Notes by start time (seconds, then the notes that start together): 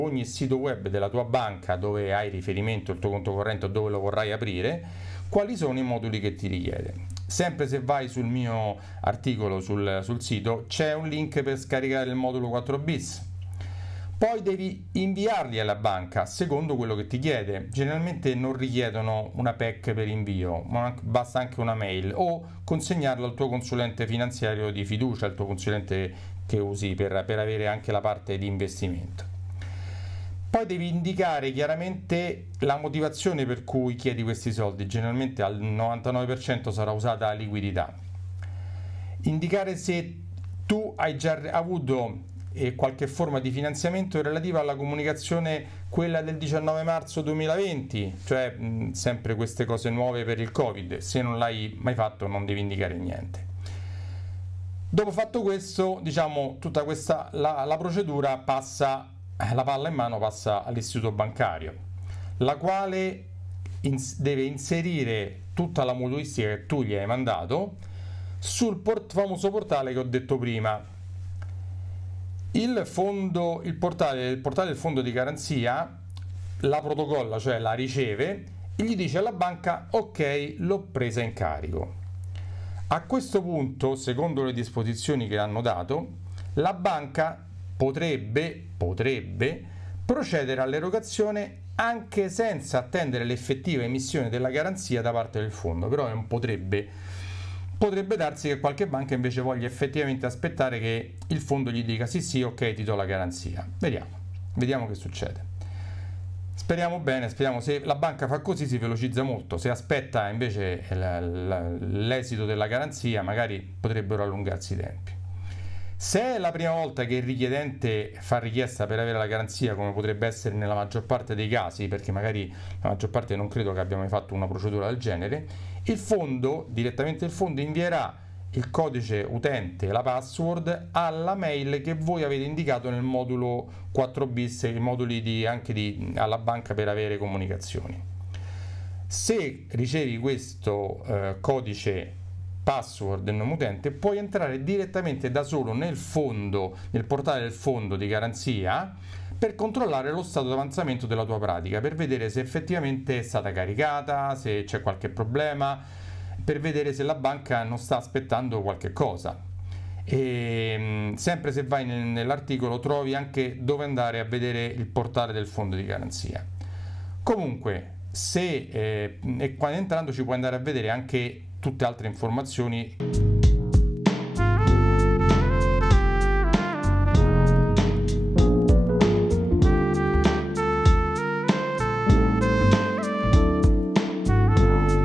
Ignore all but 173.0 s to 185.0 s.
Already playing: C3 F3 A#3 D#4 G#4
173.13 G#1, shaker
173.43 A#1, kick, closed hi-hat
173.73 kick, shaker
174.06 snare, closed hi-hat
174.35 G#1 F4, shaker
174.58 A4
174.65 G1 D3 G3 C4 F4, kick, closed hi-hat
174.70 G4
174.76 A4
174.99 shaker
175.19 F1 A4
175.29 snare, closed hi-hat
175.41 B4
175.50 C5
175.61 shaker
175.81 A4
175.91 G4, kick, closed hi-hat
176.21 G1, shaker
176.44 E4
176.53 F4, snare, closed hi-hat
176.75 D4
176.83 F#1, shaker
177.06 D4
177.12 F1 C3 F3 A#3 D#4, kick, closed hi-hat
177.17 D#4 G#4
177.47 shaker
177.66 G1
177.77 snare, closed hi-hat
178.08 closed hi-hat, shaker
178.36 A#1 F3 A#3 B3 D4, kick, closed hi-hat
178.40 G#4
178.68 A#1 B4 D5, kick, shaker
178.89 G#4 B4
179.00 G#1 F4 G#4, snare, closed hi-hat
179.31 F2 A#4, shaker
179.51 E2 D4 F4
179.59 D#2 D3 G3 C4 F4, kick, closed hi-hat
179.64 G4 A4
179.94 G4, shaker
180.13 D2
180.24 G4, snare, closed hi-hat
180.55 A4, shaker
180.86 D#2, kick, closed hi-hat
181.16 A#4, shaker
181.44 B4
181.48 C5, snare, closed hi-hat
181.78 A#1 A4, shaker
182.07 A1 G3 A3 C4 D#4, kick, closed hi-hat
182.11 G4
182.18 A4
182.41 C5, shaker
182.61 G1
182.71 snare, closed hi-hat
182.98 E5
183.03 D5, shaker
183.23 A1
183.31 D2 F#3 C4 D4 E4, kick, closed hi-hat
183.36 A4
183.63 kick, shaker
183.96 snare, closed hi-hat
184.25 G#1 F#4, shaker
184.48 A4
184.55 G1 D3 G3 C4 F4, kick, closed hi-hat
184.60 A4
184.89 shaker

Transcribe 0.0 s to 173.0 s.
ogni sito web della tua banca dove hai riferimento il tuo conto corrente o dove lo vorrai aprire, quali sono i moduli che ti richiede. Sempre se vai sul mio articolo sul, sul sito c'è un link per scaricare il modulo 4 bis Poi devi inviarli alla banca secondo quello che ti chiede. Generalmente non richiedono una PEC per invio, ma basta anche una mail o consegnarlo al tuo consulente finanziario di fiducia, al tuo consulente che usi per, per avere anche la parte di investimento. Poi devi indicare chiaramente la motivazione per cui chiedi questi soldi, generalmente al 99% sarà usata la liquidità. Indicare se tu hai già avuto e qualche forma di finanziamento relativa alla comunicazione, quella del 19 marzo 2020, cioè sempre queste cose nuove per il Covid. Se non l'hai mai fatto non devi indicare niente. Dopo fatto questo, diciamo, tutta questa la, la procedura passa, la palla in mano passa all'istituto bancario, la quale ins- deve inserire tutta la mutuistica che tu gli hai mandato sul port- famoso portale che ho detto prima il, fondo, il, portale, il portale del fondo di garanzia la protocolla, cioè la riceve e gli dice alla banca ok, l'ho presa in carico. A questo punto, secondo le disposizioni che hanno dato, la banca potrebbe, potrebbe procedere all'erogazione anche senza attendere l'effettiva emissione della garanzia da parte del fondo, però è un potrebbe potrebbe darsi che qualche banca invece voglia effettivamente aspettare che il fondo gli dica sì sì ok ti do la garanzia. Vediamo, vediamo che succede. Speriamo bene, speriamo se la banca fa così si velocizza molto, se aspetta invece l'esito della garanzia magari potrebbero allungarsi i tempi. Se è la prima volta che il richiedente fa richiesta per avere la garanzia, come potrebbe essere nella maggior parte dei casi, perché magari la maggior parte non credo che abbiamo mai fatto una procedura del genere, il fondo, direttamente il fondo, invierà il codice utente e la password alla mail che voi avete indicato nel modulo 4 bis, i moduli di, anche di, alla banca per avere comunicazioni. Se ricevi questo eh, codice password del nome utente, puoi entrare direttamente da solo nel fondo, nel portale del fondo di garanzia per controllare lo stato di avanzamento della tua pratica, per vedere se effettivamente è stata caricata, se c'è qualche problema, per vedere se la banca non sta aspettando qualche cosa. E mm, sempre se vai nell'articolo trovi anche dove andare a vedere il portale del fondo di garanzia. Comunque, se eh, e quando entrando ci puoi andare a vedere anche tutte altre informazioni